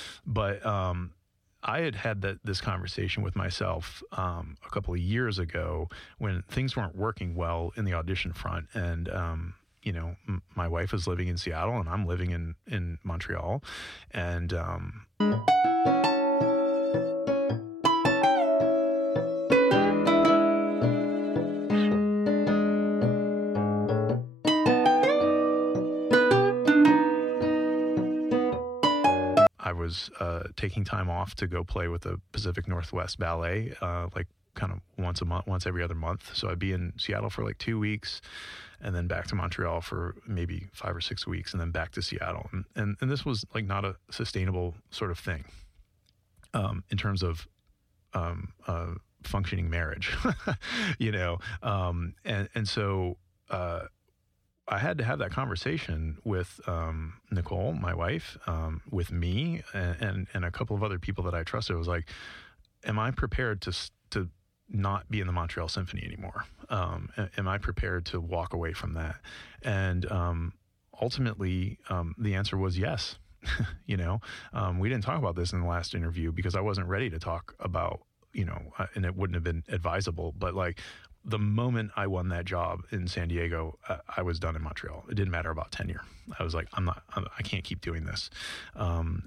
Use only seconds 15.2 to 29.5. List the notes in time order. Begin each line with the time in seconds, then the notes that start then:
Already playing: G#3 B5
15.32 A2
15.48 F#5
15.64 E4
15.85 E3 C#4
16.04 A5
16.40 E3 E4
16.94 E3
17.27 C#4
17.49 A2
17.84 E4 B5
18.05 E3 C#4 A5
18.23 G5
18.41 E5
18.60 E3 E4
19.16 E3
19.50 C#4 B4
19.71 E2 E3 G#3 D4 G4
20.05 D4 E4
20.25 E3 G#3 E4
20.81 B2 D4
21.36 E3
21.70 G#3
21.91 E2
22.26 D4
22.47 E3 G#3
23.01 B2 D4
23.55 G#2
23.88 A2
24.09 B2
24.45 D#4 B5
24.66 F#3 B3 A5
24.86 G5
25.03 D5
25.20 F#2 D#4
25.75 F#3
26.11 B3 B4
26.31 B2 G4
26.65 D4 D#4
26.85 F#3 B3 D#4
27.40 F#2 D#4
27.97 F#3
28.31 B3
28.52 E2
28.83 D4 B5
29.04 F#2 G#5
29.37 G#2 E5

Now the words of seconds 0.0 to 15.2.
But um, I had had that this conversation with myself um, a couple of years ago when things weren't working well in the audition front, and um, you know, m- my wife is living in Seattle and I'm living in in Montreal, and um,